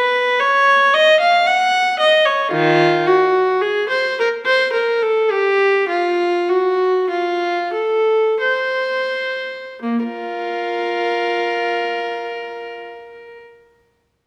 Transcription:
0, 0, Header, 1, 2, 480
1, 0, Start_track
1, 0, Key_signature, -5, "minor"
1, 0, Tempo, 1045296
1, 674, Tempo, 1077199
1, 1150, Time_signature, 3, 2, 24, 8
1, 1634, Tempo, 1132075
1, 2594, Tempo, 1204819
1, 3074, Tempo, 1307190
1, 3554, Tempo, 1415094
1, 5543, End_track
2, 0, Start_track
2, 0, Title_t, "Viola"
2, 0, Program_c, 0, 41
2, 0, Note_on_c, 0, 71, 84
2, 184, Note_on_c, 0, 73, 95
2, 188, Note_off_c, 0, 71, 0
2, 428, Note_off_c, 0, 73, 0
2, 431, Note_on_c, 0, 75, 103
2, 552, Note_off_c, 0, 75, 0
2, 554, Note_on_c, 0, 77, 94
2, 672, Note_off_c, 0, 77, 0
2, 672, Note_on_c, 0, 78, 99
2, 909, Note_off_c, 0, 78, 0
2, 910, Note_on_c, 0, 75, 90
2, 1024, Note_on_c, 0, 73, 77
2, 1028, Note_off_c, 0, 75, 0
2, 1141, Note_on_c, 0, 65, 106
2, 1142, Note_on_c, 0, 51, 82
2, 1148, Note_off_c, 0, 73, 0
2, 1371, Note_off_c, 0, 51, 0
2, 1383, Note_off_c, 0, 65, 0
2, 1386, Note_on_c, 0, 66, 87
2, 1630, Note_on_c, 0, 68, 86
2, 1631, Note_off_c, 0, 66, 0
2, 1748, Note_off_c, 0, 68, 0
2, 1751, Note_on_c, 0, 72, 84
2, 1866, Note_off_c, 0, 72, 0
2, 1879, Note_on_c, 0, 70, 97
2, 1913, Note_off_c, 0, 70, 0
2, 1987, Note_on_c, 0, 72, 99
2, 2104, Note_off_c, 0, 72, 0
2, 2105, Note_on_c, 0, 70, 83
2, 2224, Note_off_c, 0, 70, 0
2, 2229, Note_on_c, 0, 69, 83
2, 2349, Note_off_c, 0, 69, 0
2, 2351, Note_on_c, 0, 67, 91
2, 2594, Note_on_c, 0, 65, 90
2, 2595, Note_off_c, 0, 67, 0
2, 2826, Note_off_c, 0, 65, 0
2, 2836, Note_on_c, 0, 66, 86
2, 3077, Note_off_c, 0, 66, 0
2, 3078, Note_on_c, 0, 65, 82
2, 3306, Note_off_c, 0, 65, 0
2, 3311, Note_on_c, 0, 69, 81
2, 3550, Note_off_c, 0, 69, 0
2, 3558, Note_on_c, 0, 72, 76
2, 4028, Note_off_c, 0, 72, 0
2, 4038, Note_on_c, 0, 58, 67
2, 4108, Note_off_c, 0, 58, 0
2, 4108, Note_on_c, 0, 65, 61
2, 4109, Note_on_c, 0, 70, 74
2, 5056, Note_off_c, 0, 65, 0
2, 5254, Note_off_c, 0, 70, 0
2, 5543, End_track
0, 0, End_of_file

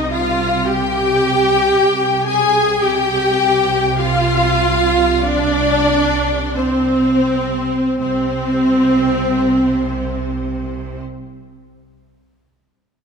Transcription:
0, 0, Header, 1, 6, 480
1, 0, Start_track
1, 0, Tempo, 1075269
1, 1255, Time_signature, 4, 2, 24, 8
1, 1255, Tempo, 1171875
1, 1735, Tempo, 1244813
1, 2215, Tempo, 1318681
1, 2695, Tempo, 1438849
1, 3175, Tempo, 1307190
1, 5032, End_track
2, 0, Start_track
2, 0, Title_t, "Violin section"
2, 0, Program_c, 0, 48
2, 54, Note_on_c, 0, 77, 108
2, 295, Note_off_c, 0, 77, 0
2, 300, Note_on_c, 0, 79, 127
2, 1011, Note_off_c, 0, 79, 0
2, 1014, Note_on_c, 0, 80, 120
2, 1253, Note_off_c, 0, 80, 0
2, 1256, Note_on_c, 0, 79, 127
2, 1735, Note_off_c, 0, 79, 0
2, 1736, Note_on_c, 0, 77, 127
2, 2215, Note_off_c, 0, 77, 0
2, 2216, Note_on_c, 0, 74, 127
2, 2696, Note_off_c, 0, 74, 0
2, 2697, Note_on_c, 0, 72, 96
2, 3167, Note_off_c, 0, 72, 0
2, 3177, Note_on_c, 0, 72, 100
2, 4281, Note_off_c, 0, 72, 0
2, 5032, End_track
3, 0, Start_track
3, 0, Title_t, "Violin section"
3, 0, Program_c, 1, 48
3, 52, Note_on_c, 1, 77, 103
3, 294, Note_off_c, 1, 77, 0
3, 298, Note_on_c, 1, 79, 125
3, 996, Note_off_c, 1, 79, 0
3, 1013, Note_on_c, 1, 80, 127
3, 1253, Note_on_c, 1, 79, 127
3, 1257, Note_off_c, 1, 80, 0
3, 1724, Note_off_c, 1, 79, 0
3, 1734, Note_on_c, 1, 77, 122
3, 2205, Note_off_c, 1, 77, 0
3, 2218, Note_on_c, 1, 74, 127
3, 2697, Note_off_c, 1, 74, 0
3, 2699, Note_on_c, 1, 72, 97
3, 3175, Note_off_c, 1, 72, 0
3, 3179, Note_on_c, 1, 72, 91
3, 4283, Note_off_c, 1, 72, 0
3, 5032, End_track
4, 0, Start_track
4, 0, Title_t, "Viola section"
4, 0, Program_c, 2, 48
4, 58, Note_on_c, 2, 65, 123
4, 297, Note_off_c, 2, 65, 0
4, 299, Note_on_c, 2, 67, 127
4, 1010, Note_on_c, 2, 68, 127
4, 1011, Note_off_c, 2, 67, 0
4, 1251, Note_off_c, 2, 68, 0
4, 1261, Note_on_c, 2, 67, 127
4, 1737, Note_off_c, 2, 67, 0
4, 1737, Note_on_c, 2, 65, 127
4, 2216, Note_off_c, 2, 65, 0
4, 2218, Note_on_c, 2, 62, 127
4, 2697, Note_off_c, 2, 62, 0
4, 2701, Note_on_c, 2, 60, 115
4, 3175, Note_off_c, 2, 60, 0
4, 3179, Note_on_c, 2, 60, 124
4, 4284, Note_off_c, 2, 60, 0
4, 5032, End_track
5, 0, Start_track
5, 0, Title_t, "Cello section"
5, 0, Program_c, 3, 48
5, 0, Note_on_c, 3, 48, 93
5, 1236, Note_off_c, 3, 48, 0
5, 1256, Note_on_c, 3, 48, 99
5, 3074, Note_off_c, 3, 48, 0
5, 3178, Note_on_c, 3, 48, 105
5, 4282, Note_off_c, 3, 48, 0
5, 5032, End_track
6, 0, Start_track
6, 0, Title_t, "Double bass section"
6, 0, Program_c, 4, 48
6, 0, Note_on_c, 4, 36, 86
6, 1237, Note_off_c, 4, 36, 0
6, 1256, Note_on_c, 4, 36, 90
6, 3074, Note_off_c, 4, 36, 0
6, 3177, Note_on_c, 4, 36, 94
6, 4281, Note_off_c, 4, 36, 0
6, 5032, End_track
0, 0, End_of_file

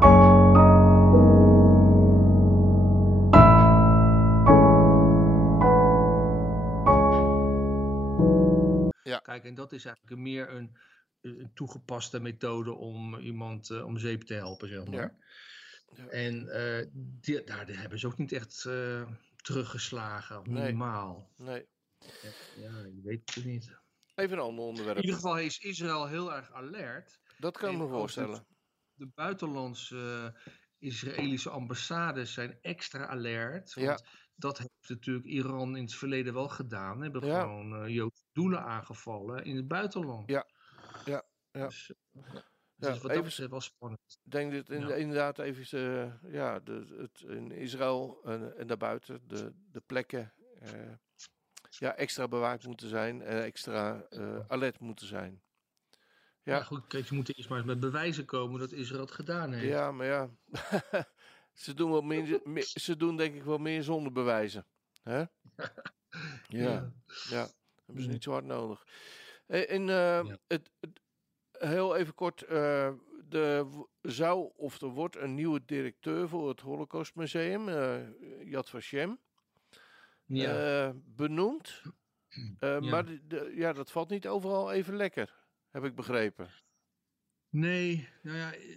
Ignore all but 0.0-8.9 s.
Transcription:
0, 0, Header, 1, 2, 480
1, 0, Start_track
1, 0, Tempo, 1104972
1, 17, Time_signature, 3, 2, 24, 8
1, 1457, Tempo, 1138520
1, 2417, Tempo, 1247401
1, 2897, Tempo, 1295896
1, 3650, End_track
2, 0, Start_track
2, 0, Title_t, "Grand piano"
2, 0, Program_c, 0, 0
2, 0, Control_c, 0, 64, 127
2, 9, Note_on_c, 0, 85, 85
2, 14, Note_on_c, 0, 73, 68
2, 14, Note_on_c, 0, 80, 67
2, 16, Note_on_c, 0, 30, 61
2, 24, Control_c, 0, 64, 0
2, 82, Control_c, 0, 64, 127
2, 232, Note_off_c, 0, 73, 0
2, 232, Note_off_c, 0, 80, 0
2, 238, Note_on_c, 0, 87, 62
2, 241, Note_on_c, 0, 75, 46
2, 243, Note_on_c, 0, 82, 49
2, 246, Note_off_c, 0, 85, 0
2, 474, Note_off_c, 0, 30, 0
2, 488, Note_on_c, 0, 56, 44
2, 488, Note_on_c, 0, 59, 37
2, 491, Note_on_c, 0, 70, 42
2, 494, Note_on_c, 0, 63, 37
2, 709, Note_off_c, 0, 75, 0
2, 710, Note_off_c, 0, 82, 0
2, 725, Note_off_c, 0, 87, 0
2, 1439, Note_off_c, 0, 56, 0
2, 1439, Note_off_c, 0, 59, 0
2, 1440, Note_off_c, 0, 70, 0
2, 1441, Note_off_c, 0, 63, 0
2, 1448, Note_on_c, 0, 88, 91
2, 1449, Note_on_c, 0, 76, 65
2, 1449, Note_on_c, 0, 83, 72
2, 1455, Note_on_c, 0, 33, 61
2, 1463, Control_c, 0, 64, 0
2, 1542, Control_c, 0, 64, 127
2, 1909, Note_off_c, 0, 76, 0
2, 1910, Note_off_c, 0, 83, 0
2, 1915, Note_off_c, 0, 33, 0
2, 1924, Note_on_c, 0, 85, 69
2, 1926, Note_off_c, 0, 88, 0
2, 1930, Note_on_c, 0, 73, 53
2, 1930, Note_on_c, 0, 80, 59
2, 1931, Note_on_c, 0, 52, 39
2, 1933, Note_on_c, 0, 56, 35
2, 1937, Note_on_c, 0, 61, 35
2, 1938, Note_on_c, 0, 69, 38
2, 2399, Note_off_c, 0, 73, 0
2, 2399, Note_off_c, 0, 80, 0
2, 2408, Note_on_c, 0, 83, 59
2, 2410, Note_on_c, 0, 78, 52
2, 2412, Note_on_c, 0, 71, 46
2, 2413, Note_off_c, 0, 85, 0
2, 2878, Note_off_c, 0, 71, 0
2, 2878, Note_off_c, 0, 78, 0
2, 2881, Note_off_c, 0, 52, 0
2, 2881, Note_off_c, 0, 56, 0
2, 2883, Note_off_c, 0, 61, 0
2, 2884, Note_off_c, 0, 69, 0
2, 2891, Note_on_c, 0, 85, 65
2, 2892, Note_off_c, 0, 83, 0
2, 2894, Note_on_c, 0, 73, 42
2, 2894, Note_on_c, 0, 80, 49
2, 2895, Note_on_c, 0, 37, 41
2, 2902, Control_c, 0, 64, 0
2, 2978, Control_c, 0, 64, 127
2, 3363, Note_off_c, 0, 37, 0
2, 3379, Note_on_c, 0, 52, 28
2, 3380, Note_on_c, 0, 54, 28
2, 3380, Note_on_c, 0, 63, 29
2, 3383, Note_on_c, 0, 71, 29
2, 3650, Note_off_c, 0, 52, 0
2, 3650, Note_off_c, 0, 54, 0
2, 3650, Note_off_c, 0, 63, 0
2, 3650, Note_off_c, 0, 71, 0
2, 3650, Note_off_c, 0, 73, 0
2, 3650, Note_off_c, 0, 80, 0
2, 3650, Note_off_c, 0, 85, 0
2, 3650, End_track
0, 0, End_of_file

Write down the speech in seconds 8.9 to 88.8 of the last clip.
Ja. Kijk, en dat is eigenlijk meer een, een toegepaste methode om iemand eh, om zeep te helpen, zeg maar. Ja. Ja. En eh, die, daar hebben ze ook niet echt eh, teruggeslagen, Nee. minimaal. Nee. Ja, je weet het niet. Even een ander In onderwerp. ieder geval is Israël heel erg alert. Dat kan ik me voorstellen. De buitenlandse eh, Israëlische ambassades zijn extra alert. Ja. Want dat heeft natuurlijk Iran in het verleden wel gedaan. Hebben Ja. gewoon uh, Joodse doelen aangevallen in het buitenland. Ja. Ja. Ja. Dus, uh, Ja, dus wat dat even- betreft wel spannend. Ik denk dat in- Ja. inderdaad even eh, ja, de, het, in Israël en, en daarbuiten de, de plekken eh, ja, extra bewaakt moeten zijn en extra eh, alert moeten zijn. Ja. Ja. goed, kijk, ze moeten eerst maar eens met bewijzen komen dat Israël het gedaan heeft. Ja, maar ja, ze, doen wel meer, ze doen denk ik wel meer zonder bewijzen. Hè? Ja, ja, hebben ze niet zo hard nodig. Eh, En eh, Ja. het, het- heel even kort, eh, de, zou of er wordt een nieuwe directeur voor het Holocaustmuseum, eh Yad Vashem, Ja. benoemd. Maar de- ja, dat valt niet overal even lekker, heb ik begrepen. Nee, nou ja,